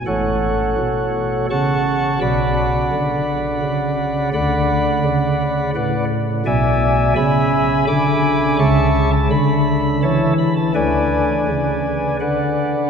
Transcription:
<<
  \new Staff \with { instrumentName = "Pipe organ" } { \time 3/4 \key b \dorian \tempo 4 = 84 <a' cis'' fis''>2 <fis'' a'' cis'''>4 | <d'' fis'' b''>2. | <d'' fis'' b''>2 <b' d'' fis''>8 r8 | \key a \major <d'' e'' gis''>4 <e'' gis'' b''>4 <gis'' b'' d'''>4 |
<e'' a'' cis'''>8. a''16 b''4 <cis'' e'' a''>8 b''16 a''16 | <b' d'' gis''>2 <b' d'' fis''>4 | }
  \new Staff \with { instrumentName = "Pipe organ" } { \clef bass \time 3/4 \key b \dorian <a,, a,>4 b,4 cis4 | <b,, b,>4 d4 cis4 | <d, d>4 cis4 a,4 | \key a \major <b,, b,>4 cis4 d4 |
<cis, cis>4 d4 e4 | <d, d>4 cis4 d4 | }
>>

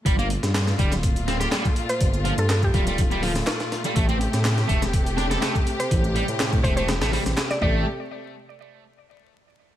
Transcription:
<<
  \new Staff \with { instrumentName = "Synth pluck" } { \time 4/4 \key a \phrygian \tempo 4 = 123 r2. r8. c''16~ | c''8 r16 a'16 a'16 g'4. r4 r16 | r2. r8. c''16~ | c''8 r4 c''16 c''16 r4 r16 d''16 d''16 r16 |
r1 | }
  \new Staff \with { instrumentName = "Distorted electric guitar" } { \time 4/4 \key a \phrygian g16 bes16 r4 g16 r8. c'16 g'16 g16 r8. | r8 f16 r8. g16 g16 r16 g16 f16 r4 g16 | a16 c'16 r4 a16 r8. d'16 a'16 a16 r8. | r8 g16 r8. a16 a16 r16 a16 g16 r8. a8 |
r1 | }
  \new Staff \with { instrumentName = "String section" } { \time 4/4 \key a \phrygian << { <bes, f'>1~ | <bes, f'>1 | <c g'>1~ | <c g'>2.~ <c g'>8 <c a g'>8 |
r1 | } \\ { a1~ | a1~ | a1~ | a2.~ a8 r8 |
r1 | } >> }
  \new Staff \with { instrumentName = "Detuned saw bass" } { \clef bass \time 4/4 \key a \phrygian g,,8 r16 g,8 r16 d,,4~ d,,16 r4 r16 | g,,8 r16 g,8 r16 d,,4~ d,,16 r4 r16 | a,,8 r16 a,8 r16 e,,4~ e,,16 r4 r16 | a,,8 r16 a,8 r16 e,,8. a,,16 r16 a,,16 r8 a,,8 |
r1 | }
  \new DrumStaff \with { instrumentName = "Drums" } \drummode { \time 4/4 <hh bd>16 hh16 hh16 <hh sn>16 <hc hh sn>16 <hh sn>16 <hh bd>16 <hh sn>16 <hh bd>16 hh16 <hh sn>16 <hh sn>16 <hc hh sn>16 <hh bd>16 hh16 hh16 | <hh bd>16 hh16 hh16 hh16 <hc hh sn>16 <hh bd>16 <hh bd>16 hh16 <hh bd>16 hh16 <hho sn>16 <hh sn>16 <hc hh sn>16 <hh sn>16 <hh sn>16 hh16 | <hh bd>16 hh16 hh16 <hh sn>16 <hc hh sn>16 <hh sn>16 <hh bd>16 <hh sn>16 <hh bd>16 hh16 <hh sn>16 <hh sn>16 <hc hh sn>16 <hh bd>16 hh16 hh16 | <hh bd>16 hh16 hh16 hh16 <hc hh sn>16 <hh bd>16 <hh bd>16 hh16 <hh sn>16 <hh sn>16 <hho sn>16 <hh sn>16 <hc hh sn>16 <hh sn>16 bd8 |
r4 r4 r4 r4 | }
>>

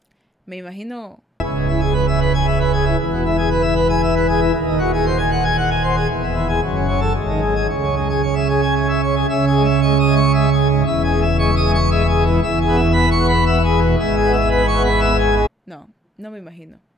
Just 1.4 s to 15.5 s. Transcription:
<<
  \new Staff \with { instrumentName = "Pipe organ" } { \time 3/4 \key cis \minor \tempo 4 = 115 << { r4. r16 gis''16 r4 | r4. r16 gis''16 r4 | r4 r16 gis''16 r4. | r8. gis'16 r8. a'16 r8. gis'16 |
r4. r16 gis''16 r4 | \tuplet 3/2 { e''8 gis'8 e''8 cis'''8 dis'''8 cis'''8 e''8 gis'8 gis,8 } | \tuplet 3/2 { e''8 gis'8 e''8 cis'''8 dis'''8 cis'''8 e''8 gis'8 e8 } | \tuplet 3/2 { e''8 gis'8 e''8 b''8 cis'''8 b''8 e''8 gis'8 b,8 } |
\tuplet 3/2 { e''8 gis'8 e''8 b''8 cis'''8 b''8 e''8 gis'8 gis8 } | } \\ { cis,16 gis,16 e'16 gis'16 b'16 e''16 b'16 r16 e''16 b'16 gis'16 e'16 | e,16 b,16 e'16 gis'16 b'16 e''16 b'16 r16 e''16 b'16 gis'16 e'16 | dis,16 dis16 fis'16 gis'16 bis'16 r16 fis''16 gis''16 fis''16 gis''16 bis'16 gis'16 | e,16 e16 e'16 r16 fis,16 cis16 cis'16 r16 gis,16 dis16 gis16 r16 |
cis16 cis'16 gis16 gis'16 cis''16 e''16 gis'16 r16 gis'16 e''16 cis''16 gis'16 | cis8 gis16 r16 gis16 r16 gis16 r16 gis16 r8. | e,8 gis16 r16 gis16 r16 gis16 r16 gis16 r8. | e,8 b16 r16 b16 r16 b16 r16 b16 r8. |
gis,8 b16 r16 b16 r16 b16 r16 b16 r8. | } >> }
  \new Staff \with { instrumentName = "Pipe organ" } { \clef bass \time 3/4 \key cis \minor cis,,2. | e,,2. | dis,,2. | e,,4 fis,,4 gis,,4 |
cis,2. | cis,2. | e,,2. | e,,2. |
gis,,2. | }
>>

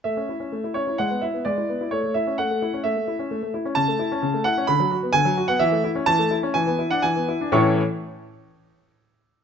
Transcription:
<<
  \new Staff \with { instrumentName = "Grand piano" } { \time 4/4 \key a \major \tempo 4 = 129 e''4. cis''8 fis''8 e''8 d''4 | cis''8 e''8 fis''4 e''4. r8 | a''4. fis''8 b''4 gis''8. fis''16 | e''4 a''4 gis''8. fis''16 gis''4 |
<a, e cis' e' a' cis'' cis'''>8 r2. r8 | }
  \new Staff \with { instrumentName = "Grand piano" } { \time 4/4 \key a \major a16 cis'16 e'16 cis'16 a16 e'16 cis'16 e'16 gis16 b16 e'16 b16 gis16 e'16 b16 e'16 | a16 a16 e'16 cis'16 a16 a16 e'16 cis'16 a16 a16 e'16 cis'16 a16 a16 e'16 cis'16 | cis16 a16 e'16 cis'16 cis16 a16 e'16 cis'16 d16 fis16 fis'16 b16 d16 fis16 fis'16 b16 | e16 a16 e'16 cis'16 e16 a16 e'16 cis'16 e16 b16 e'16 d'16 e16 b16 e'16 d'16 |
r1 | }
>>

